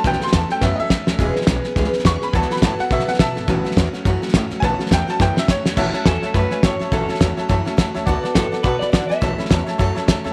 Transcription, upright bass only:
X:1
M:4/4
L:1/8
Q:"Swing" 1/4=209
K:A
V:1 name="Upright bass" clef=bass
A,,, z E,, z F,, z F,, D,, | E,,, z B,,, z C,, z E,, z | D,, z A,, z B,, z B,, G,,, | A,,, z E,, z F,, z A,, z |
A,,, z E,, z F,, z F,, E,, | A,,, z E,, z F,, z A,, z | A,,, z E,, z F,, z F,, E,, | D,, z A,, z B,, z D, z |
A,,, z E,, z F,, z F,, E,, |]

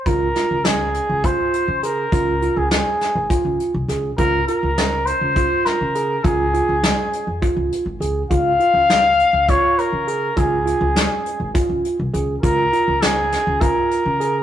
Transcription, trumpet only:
X:1
M:7/8
L:1/16
Q:1/4=102
K:Db
V:1 name="Trumpet"
B4 A4 c4 B2- | B3 A A4 z6 | B2 B4 c4 B4 | A8 z6 |
f8 d2 B4 | A8 z6 | B4 A4 B6 |]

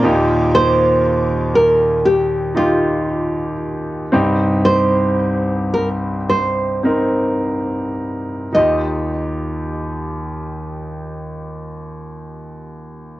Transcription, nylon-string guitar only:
X:1
M:4/4
L:1/8
Q:1/4=54
K:Cm
V:1 name="Nylon-string guitar"
z c2 B G F2 z | z c2 B c3 z | e8 |]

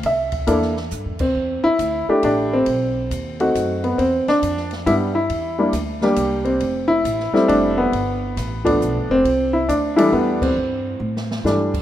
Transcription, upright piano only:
X:1
M:3/4
L:1/8
Q:"Swing" 1/4=137
K:Cmix
V:1 name="Upright piano"
e4- e C- | [K:C] C E2 z D C- | C3 z2 B, | C D2 z E E- |
E3 z2 C- | C E2 z D B,- | B,3 z2 C- | C E D E B, C- |
C4 z2 |]
V:2 name="Upright piano"
z2 [B,DEA] z3 | [K:C] z3 [A,DEG]3 | z3 [A,C^D^F]3 | z4 [G,B,D] z |
z [G,_B,DE] z [G,B,DG]3 | z3 [G,A,CE]3 | z3 [F,A,B,D]3 | z3 [E,G,A,D]3 |
z4 [E,G,A,D] z |]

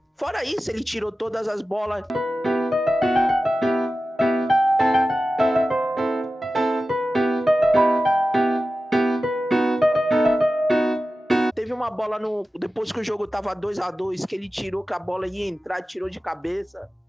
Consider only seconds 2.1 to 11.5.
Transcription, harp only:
X:1
M:4/4
L:1/8
Q:1/4=203
K:Em
V:1 name="Harp"
B4 ^d e f g | f e3 z2 e2 | g2 a g f2 e e | c3 z4 z |
B4 ^d e b2 | g2 z6 | B4 ^d d2 e | ^d6 z2 |]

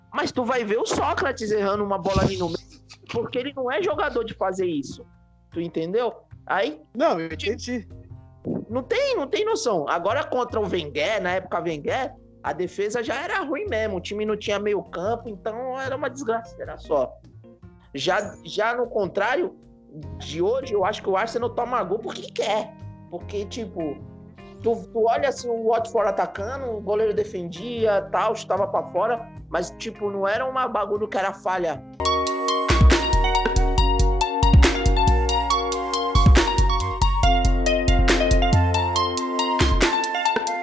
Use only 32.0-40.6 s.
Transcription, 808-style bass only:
X:1
M:4/4
L:1/16
Q:1/4=139
K:Gblyd
V:1 name="808-style bass" clef=bass
E,,2 z4 B,,,4 E,,,4 E,,,2 | G,,,2 G,,,2 z2 G,,,4 G,,,2 B,,,4- | B,,,6 G,,,4 G,,,2 G,, G,,, G,,,2 | F,,,2 F,,,4 F,,, F,,,3 F,,,2 F,,4- |
F,,2 z4 C,, F,,, z8 |]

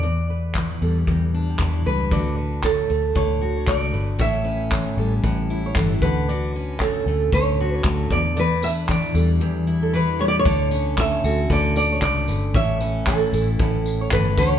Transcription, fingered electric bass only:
X:1
M:4/4
L:1/8
Q:"Swing 16ths" 1/4=115
K:D
V:1 name="Fingered electric bass" clef=bass
E,,3 E,, E,,2 E,, C,, | D,,3 D,, D,,2 C,, G,,, | A,,,3 A,,, A,,,2 G,,, D,,- | D,,3 D,, D,,2 D,, E,,- |
E,,3 E,, z4 | D,,3 D,, D,,2 C,, G,,, | A,,,3 A,,, A,,,2 G,,, D,, |]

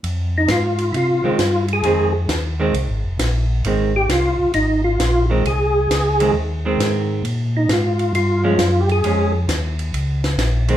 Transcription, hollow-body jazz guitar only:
X:1
M:4/4
L:1/8
Q:"Swing" 1/4=133
K:Fm
V:1 name="Hollow-body jazz guitar" clef=bass
z4 z [E,A,C] z2 | [E,A,C] z2 [E,A,C] z4 | [E,A,C] z6 [E,A,C] | z3 [E,A,C] z [E,A,C]3 |
z4 z [F,A,D] z2 | [F,A,D] z6 [E,A,C] |]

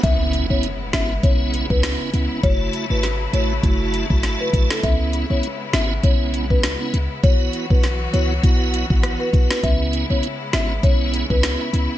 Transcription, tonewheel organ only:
X:1
M:4/4
L:1/16
Q:"Swing 16ths" 1/4=100
K:C#m
V:1 name="Tonewheel organ"
[B,CE]3 [B,CE] z2 [B,CE] z [B,CE]3 [B,CE]3 [B,CE]2 | [A,EF]3 [A,EF] z2 [A,EF] z [A,EF]3 [A,EF]3 [A,EF]2 | [B,CE]3 [B,CE] z2 [B,CE] z [B,CE]3 [B,CE] z [B,CE] z2 | [B,EF]3 [B,EF] z2 [B,EF] z [B,EF]3 [B,EF]3 [B,EF]2 |
[B,CE]3 [B,CE] z2 [B,CE] z [B,CE]3 [B,CE]3 [B,CE]2 |]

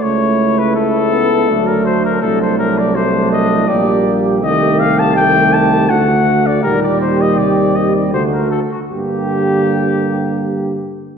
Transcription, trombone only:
X:1
M:3/4
L:1/8
Q:1/4=81
K:Gm
V:1 name="Trombone" clef=bass
A,3 z ^F,2 | ^F,2 F,2 G,2 | E,2 E,2 D,2 | B,,2 C,2 D, z |
D,4- D, z |]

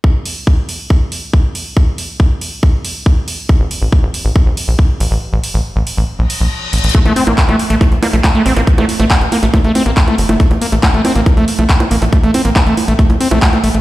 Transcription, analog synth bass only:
X:1
M:4/4
L:1/16
Q:1/4=139
K:Aphr
V:1 name="Analog synth bass" clef=bass
z16 | z16 | z A,,, z A,,, z A,,, z A,,, z B,,, z B,,, z2 A,,, A,,, | z A,,, z A,,, z A,,, z A,,, z B,,, z B,,, z2 A,,, A,,, |
z A,,, z A,,, z A,,, z A,,, z B,,, z B,,, z2 A,,, A,,, | z A,,, z A,,, z A,,, z A,,, z A,,, z A,,, z2 G,,, G,,, | z A,,, z A,,, z A,,, z A,,, z B,,, z B,,, z2 A,,, A,,, | z A,,, z A,,, z A,,, z A,,, z B,,, z B,,, z2 A,,, A,,, |]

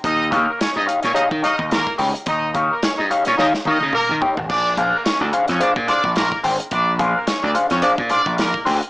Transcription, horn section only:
X:1
M:4/4
L:1/16
Q:"Swing 16ths" 1/4=108
K:Bbmix
V:1 name="Horn section"
[Ee]2 z [B,B] [_D_d] [Ee] z [Dd] [Ee] z [Ee]2 [B,B]2 z2 | [Ee]2 z [B,B] [_D_d] [Ee] z [Dd] [Ee] z [Ee]2 [B,B]2 z2 | [Dd]2 z [B,B] [_D_d] [=D=d] z [_D_d] [=D=d] z [Dd]2 [B,B]2 z2 | [Dd]2 z [B,B] [_D_d] [=D=d] z [_D_d] [=D=d] z [Dd]2 [B,B]2 z2 |]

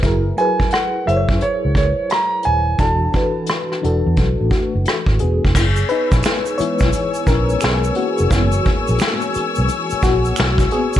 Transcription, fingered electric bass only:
X:1
M:4/4
L:1/16
Q:"Swing 16ths" 1/4=87
K:F#mix
V:1 name="Fingered electric bass" clef=bass
F,,,2 z4 F,,, F,, z C,,2 z3 D,,,2 | E,,,2 z4 E,,, E,, B,,, =A,,, z F,,, z G,,, E,,, ^E,,, | F,,,2 z A,,, z3 B,,, z2 A,,,2 B,,,2 z ^E,,, | F,,,2 z A,,, z3 B,,, z2 A,,,2 B,,,2 z2 |]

